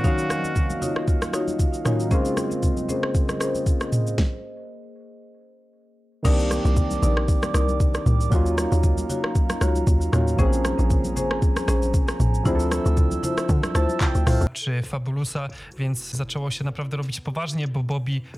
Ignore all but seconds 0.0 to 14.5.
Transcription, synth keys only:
0, 0, Header, 1, 2, 480
1, 0, Start_track
1, 0, Tempo, 517241
1, 41, Time_signature, 4, 2, 24, 8
1, 13428, End_track
2, 0, Start_track
2, 0, Title_t, "Synth keys"
2, 0, Program_c, 0, 88
2, 0, Control_c, 0, 64, 127
2, 18, Note_on_c, 0, 51, 66
2, 30, Note_on_c, 0, 54, 58
2, 43, Note_on_c, 0, 58, 61
2, 53, Control_c, 0, 64, 0
2, 57, Note_on_c, 0, 61, 61
2, 69, Note_on_c, 0, 77, 74
2, 230, Control_c, 0, 64, 127
2, 1675, Note_off_c, 0, 51, 0
2, 1682, Note_off_c, 0, 54, 0
2, 1688, Note_off_c, 0, 58, 0
2, 1695, Note_off_c, 0, 61, 0
2, 1702, Note_off_c, 0, 77, 0
2, 1712, Note_on_c, 0, 51, 63
2, 1718, Note_on_c, 0, 54, 54
2, 1724, Note_on_c, 0, 58, 55
2, 1731, Note_on_c, 0, 61, 55
2, 1737, Note_on_c, 0, 63, 67
2, 1939, Note_on_c, 0, 49, 80
2, 1952, Note_on_c, 0, 56, 69
2, 1954, Note_off_c, 0, 58, 0
2, 1956, Note_off_c, 0, 51, 0
2, 1959, Note_off_c, 0, 54, 0
2, 1965, Note_on_c, 0, 58, 73
2, 1966, Note_off_c, 0, 61, 0
2, 1969, Note_off_c, 0, 63, 0
2, 1975, Control_c, 0, 64, 0
2, 1978, Note_on_c, 0, 60, 73
2, 1990, Note_on_c, 0, 65, 84
2, 2153, Control_c, 0, 64, 127
2, 3833, Note_off_c, 0, 49, 0
2, 3839, Note_off_c, 0, 56, 0
2, 3846, Note_off_c, 0, 58, 0
2, 3852, Note_off_c, 0, 60, 0
2, 3858, Note_off_c, 0, 65, 0
2, 3892, Control_c, 0, 64, 0
2, 5779, Note_on_c, 0, 51, 76
2, 5792, Note_on_c, 0, 58, 74
2, 5804, Note_on_c, 0, 60, 72
2, 5817, Note_on_c, 0, 62, 68
2, 5830, Note_on_c, 0, 67, 82
2, 5947, Control_c, 0, 64, 127
2, 7673, Note_off_c, 0, 51, 0
2, 7679, Note_off_c, 0, 58, 0
2, 7685, Note_off_c, 0, 60, 0
2, 7692, Note_off_c, 0, 62, 0
2, 7698, Note_off_c, 0, 67, 0
2, 7698, Note_on_c, 0, 54, 80
2, 7712, Note_on_c, 0, 58, 72
2, 7724, Note_on_c, 0, 61, 74
2, 7734, Control_c, 0, 64, 0
2, 7737, Note_on_c, 0, 63, 74
2, 7750, Note_on_c, 0, 65, 87
2, 7889, Control_c, 0, 64, 127
2, 9356, Note_off_c, 0, 54, 0
2, 9362, Note_off_c, 0, 58, 0
2, 9369, Note_off_c, 0, 61, 0
2, 9375, Note_off_c, 0, 63, 0
2, 9382, Note_off_c, 0, 65, 0
2, 9392, Note_on_c, 0, 54, 60
2, 9398, Note_on_c, 0, 58, 54
2, 9404, Note_on_c, 0, 61, 57
2, 9411, Note_on_c, 0, 63, 55
2, 9417, Note_on_c, 0, 65, 68
2, 9618, Note_on_c, 0, 53, 78
2, 9620, Note_off_c, 0, 58, 0
2, 9631, Note_on_c, 0, 58, 74
2, 9636, Note_off_c, 0, 54, 0
2, 9642, Note_off_c, 0, 61, 0
2, 9644, Note_on_c, 0, 60, 74
2, 9646, Note_off_c, 0, 63, 0
2, 9649, Note_off_c, 0, 65, 0
2, 9652, Control_c, 0, 64, 0
2, 9657, Note_on_c, 0, 61, 74
2, 9669, Note_on_c, 0, 68, 90
2, 9815, Control_c, 0, 64, 127
2, 11512, Note_off_c, 0, 53, 0
2, 11519, Note_off_c, 0, 58, 0
2, 11525, Note_off_c, 0, 60, 0
2, 11532, Note_off_c, 0, 61, 0
2, 11538, Note_off_c, 0, 68, 0
2, 11538, Note_on_c, 0, 53, 81
2, 11551, Note_on_c, 0, 60, 72
2, 11564, Note_on_c, 0, 62, 72
2, 11571, Control_c, 0, 64, 0
2, 11577, Note_on_c, 0, 64, 74
2, 11590, Note_on_c, 0, 68, 70
2, 11639, Note_off_c, 0, 68, 0
2, 11647, Note_on_c, 0, 69, 91
2, 11738, Control_c, 0, 64, 127
2, 12764, Note_on_c, 0, 81, 79
2, 12986, Note_off_c, 0, 81, 0
2, 13004, Note_on_c, 0, 79, 77
2, 13225, Note_off_c, 0, 79, 0
2, 13244, Note_on_c, 0, 77, 77
2, 13428, Note_off_c, 0, 53, 0
2, 13428, Note_off_c, 0, 60, 0
2, 13428, Note_off_c, 0, 62, 0
2, 13428, Note_off_c, 0, 64, 0
2, 13428, Note_off_c, 0, 69, 0
2, 13428, Note_off_c, 0, 77, 0
2, 13428, End_track
0, 0, End_of_file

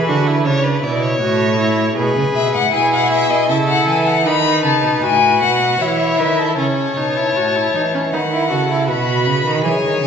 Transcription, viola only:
0, 0, Header, 1, 2, 480
1, 0, Start_track
1, 0, Key_signature, 3, "major"
1, 0, Tempo, 758534
1, 1245, Time_signature, 3, 2, 24, 8
1, 2693, Tempo, 769231
1, 6320, End_track
2, 0, Start_track
2, 0, Title_t, "Viola"
2, 0, Program_c, 0, 41
2, 46, Note_on_c, 0, 66, 78
2, 171, Note_on_c, 0, 64, 70
2, 181, Note_off_c, 0, 66, 0
2, 287, Note_on_c, 0, 62, 71
2, 296, Note_off_c, 0, 64, 0
2, 519, Note_off_c, 0, 62, 0
2, 523, Note_on_c, 0, 64, 74
2, 759, Note_off_c, 0, 64, 0
2, 764, Note_on_c, 0, 66, 82
2, 992, Note_off_c, 0, 66, 0
2, 996, Note_on_c, 0, 64, 79
2, 1236, Note_off_c, 0, 64, 0
2, 1240, Note_on_c, 0, 68, 84
2, 1715, Note_off_c, 0, 68, 0
2, 1719, Note_on_c, 0, 64, 89
2, 2194, Note_off_c, 0, 64, 0
2, 2210, Note_on_c, 0, 64, 90
2, 2683, Note_off_c, 0, 64, 0
2, 2692, Note_on_c, 0, 63, 84
2, 3179, Note_on_c, 0, 66, 82
2, 3188, Note_off_c, 0, 63, 0
2, 3664, Note_on_c, 0, 64, 91
2, 3673, Note_off_c, 0, 66, 0
2, 4142, Note_off_c, 0, 64, 0
2, 4145, Note_on_c, 0, 61, 68
2, 4386, Note_on_c, 0, 63, 69
2, 4395, Note_off_c, 0, 61, 0
2, 4508, Note_on_c, 0, 64, 67
2, 4518, Note_off_c, 0, 63, 0
2, 4629, Note_on_c, 0, 66, 72
2, 4638, Note_off_c, 0, 64, 0
2, 4753, Note_on_c, 0, 64, 69
2, 4762, Note_off_c, 0, 66, 0
2, 4869, Note_off_c, 0, 64, 0
2, 4873, Note_on_c, 0, 63, 76
2, 4919, Note_off_c, 0, 63, 0
2, 4993, Note_on_c, 0, 61, 73
2, 5039, Note_off_c, 0, 61, 0
2, 5113, Note_on_c, 0, 63, 80
2, 5159, Note_off_c, 0, 63, 0
2, 5231, Note_on_c, 0, 64, 77
2, 5339, Note_off_c, 0, 64, 0
2, 5343, Note_on_c, 0, 66, 78
2, 5457, Note_off_c, 0, 66, 0
2, 5465, Note_on_c, 0, 64, 78
2, 5575, Note_off_c, 0, 64, 0
2, 5578, Note_on_c, 0, 66, 74
2, 6042, Note_off_c, 0, 66, 0
2, 6056, Note_on_c, 0, 68, 76
2, 6320, Note_off_c, 0, 68, 0
2, 6320, End_track
0, 0, End_of_file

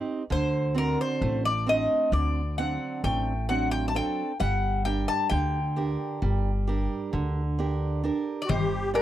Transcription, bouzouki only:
0, 0, Header, 1, 2, 480
1, 0, Start_track
1, 0, Key_signature, -2, "minor"
1, 0, Tempo, 909091
1, 163, Time_signature, 9, 3, 24, 8
1, 4759, End_track
2, 0, Start_track
2, 0, Title_t, "Bouzouki"
2, 0, Program_c, 0, 25
2, 170, Note_on_c, 0, 72, 75
2, 409, Note_off_c, 0, 72, 0
2, 411, Note_on_c, 0, 70, 77
2, 519, Note_off_c, 0, 70, 0
2, 533, Note_on_c, 0, 72, 72
2, 752, Note_off_c, 0, 72, 0
2, 768, Note_on_c, 0, 74, 82
2, 877, Note_off_c, 0, 74, 0
2, 893, Note_on_c, 0, 75, 81
2, 1112, Note_off_c, 0, 75, 0
2, 1126, Note_on_c, 0, 74, 81
2, 1360, Note_off_c, 0, 74, 0
2, 1362, Note_on_c, 0, 78, 73
2, 1587, Note_off_c, 0, 78, 0
2, 1605, Note_on_c, 0, 79, 79
2, 1828, Note_off_c, 0, 79, 0
2, 1842, Note_on_c, 0, 78, 77
2, 1959, Note_off_c, 0, 78, 0
2, 1961, Note_on_c, 0, 79, 87
2, 2040, Note_off_c, 0, 79, 0
2, 2048, Note_on_c, 0, 81, 67
2, 2085, Note_off_c, 0, 81, 0
2, 2092, Note_on_c, 0, 79, 88
2, 2322, Note_off_c, 0, 79, 0
2, 2324, Note_on_c, 0, 78, 88
2, 2559, Note_off_c, 0, 78, 0
2, 2561, Note_on_c, 0, 79, 90
2, 2681, Note_off_c, 0, 79, 0
2, 2683, Note_on_c, 0, 81, 91
2, 2794, Note_off_c, 0, 81, 0
2, 2796, Note_on_c, 0, 79, 88
2, 4218, Note_off_c, 0, 79, 0
2, 4444, Note_on_c, 0, 74, 58
2, 4482, Note_off_c, 0, 74, 0
2, 4484, Note_on_c, 0, 72, 81
2, 4724, Note_off_c, 0, 72, 0
2, 4726, Note_on_c, 0, 70, 73
2, 4759, Note_off_c, 0, 70, 0
2, 4759, End_track
0, 0, End_of_file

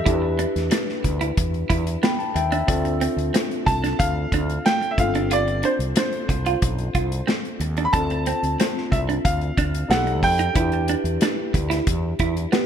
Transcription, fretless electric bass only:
0, 0, Header, 1, 2, 480
1, 0, Start_track
1, 0, Tempo, 655738
1, 48, Time_signature, 4, 2, 24, 8
1, 9266, End_track
2, 0, Start_track
2, 0, Title_t, "Fretless electric bass"
2, 0, Program_c, 0, 35
2, 45, Note_on_c, 0, 40, 85
2, 327, Note_off_c, 0, 40, 0
2, 408, Note_on_c, 0, 40, 77
2, 501, Note_off_c, 0, 40, 0
2, 764, Note_on_c, 0, 38, 84
2, 953, Note_off_c, 0, 38, 0
2, 1006, Note_on_c, 0, 40, 80
2, 1194, Note_off_c, 0, 40, 0
2, 1242, Note_on_c, 0, 40, 87
2, 1432, Note_off_c, 0, 40, 0
2, 1722, Note_on_c, 0, 39, 80
2, 1911, Note_off_c, 0, 39, 0
2, 1964, Note_on_c, 0, 38, 97
2, 2246, Note_off_c, 0, 38, 0
2, 2317, Note_on_c, 0, 38, 78
2, 2414, Note_off_c, 0, 38, 0
2, 2682, Note_on_c, 0, 36, 83
2, 2871, Note_off_c, 0, 36, 0
2, 2924, Note_on_c, 0, 38, 86
2, 3112, Note_off_c, 0, 38, 0
2, 3160, Note_on_c, 0, 38, 84
2, 3349, Note_off_c, 0, 38, 0
2, 3645, Note_on_c, 0, 31, 85
2, 4114, Note_off_c, 0, 31, 0
2, 4238, Note_on_c, 0, 36, 66
2, 4335, Note_off_c, 0, 36, 0
2, 4602, Note_on_c, 0, 36, 80
2, 4791, Note_off_c, 0, 36, 0
2, 4847, Note_on_c, 0, 35, 88
2, 5034, Note_off_c, 0, 35, 0
2, 5085, Note_on_c, 0, 36, 86
2, 5273, Note_off_c, 0, 36, 0
2, 5561, Note_on_c, 0, 39, 70
2, 5751, Note_off_c, 0, 39, 0
2, 5806, Note_on_c, 0, 38, 99
2, 6088, Note_off_c, 0, 38, 0
2, 6169, Note_on_c, 0, 38, 72
2, 6262, Note_off_c, 0, 38, 0
2, 6528, Note_on_c, 0, 36, 89
2, 6715, Note_off_c, 0, 36, 0
2, 6769, Note_on_c, 0, 38, 80
2, 6956, Note_off_c, 0, 38, 0
2, 7008, Note_on_c, 0, 38, 78
2, 7195, Note_off_c, 0, 38, 0
2, 7243, Note_on_c, 0, 35, 90
2, 7483, Note_off_c, 0, 35, 0
2, 7483, Note_on_c, 0, 41, 81
2, 7673, Note_off_c, 0, 41, 0
2, 7727, Note_on_c, 0, 40, 90
2, 8009, Note_off_c, 0, 40, 0
2, 8081, Note_on_c, 0, 40, 79
2, 8178, Note_off_c, 0, 40, 0
2, 8447, Note_on_c, 0, 38, 87
2, 8635, Note_off_c, 0, 38, 0
2, 8690, Note_on_c, 0, 40, 85
2, 8877, Note_off_c, 0, 40, 0
2, 8926, Note_on_c, 0, 40, 89
2, 9115, Note_off_c, 0, 40, 0
2, 9266, End_track
0, 0, End_of_file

